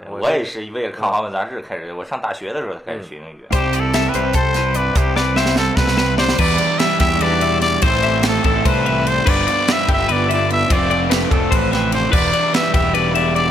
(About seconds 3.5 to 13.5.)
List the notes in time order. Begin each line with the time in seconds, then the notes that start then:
Already playing: G3 G4
3.52 C2 C3 D4 G4 C5, kick, closed hi-hat
3.64 E4
3.73 D5, closed hi-hat
3.80 A4
3.94 G4 E5, snare, closed hi-hat
4.09 B4
4.14 C2 G3 C5, closed hi-hat
4.33 C2 A4 C5, kick, closed hi-hat
4.54 E4 B4, snare, closed hi-hat
4.74 G2 B4 D5, closed hi-hat
4.95 C2 C3 E4 G4 C5, kick, closed hi-hat
5.16 B4 D5, snare
5.36 G4 C5 E5, snare
5.46 snare
5.56 G3 A4 C5, snare
5.76 C2 B2 A4 B4, kick, snare
5.87 snare
5.98 C3 B4, snare
6.18 D3 C5 D5, snare
6.29 snare
6.38 E2 E3 G3 B3 E4 B4 D5, kick, crash
6.58 D4 D5, ride
6.78 G3 G4 B4 E5, snare, ride
7.00 E2 E4 G4 E5, kick, snare, ride
7.21 E2 D4 B4 D5, ride
7.41 B2 E4 E5, ride
7.61 D4 D5, snare, ride
7.82 A1 A2 E3 A3 C4 C5, kick, ride
7.86 E4
8.03 C4 E5, ride
8.23 A3 G4 C5, snare, ride
8.28 A4
8.44 A1 E4 A4, kick, ride
8.65 C2 C4 B4 C5, kick, ride
8.86 E3 E4 E5, ride
9.06 C4 C5 D5, ride
9.25 G1 G2 D3 F3 B3 F4 B4, kick, crash
9.29 D5
9.47 B3 D5, ride
9.68 G3 B4, snare, ride
9.72 E5
9.88 G1 D4 G4, kick, ride
9.93 E5
9.98 F4
10.09 G1 B3 B4 D5, ride
10.29 D3 F4 E5, ride
10.33 D5
10.49 B3 D5 E5, ride
10.69 F1 F3 A3 C4 D4 F4 C5 D5, kick, ride
10.74 A4
10.91 D4 D5, ride
11.09 C4 G4 B4, snare, ride
11.21 A4
11.31 F1 D4 A4, kick, ride
11.51 A1 D4 B4 C5, kick, ride
11.71 C3 G4 B4 E5, snare, ride
11.85 A4
11.92 D4 C5 D5, ride
12.10 E1 E3 G3 B3 B4 D5, kick, crash
12.14 E4
12.33 D4 D5, ride
12.53 G3 G4 B4 E5, snare, ride
12.73 E1 E4 G4 E5, kick, ride
12.94 E1 D4 B4 D5, ride
13.14 B2 E4 D5 E5, ride
13.36 D4 D5, ride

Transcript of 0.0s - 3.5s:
我也是为了看滑板杂志开始，我上大学的时候才开始学英语。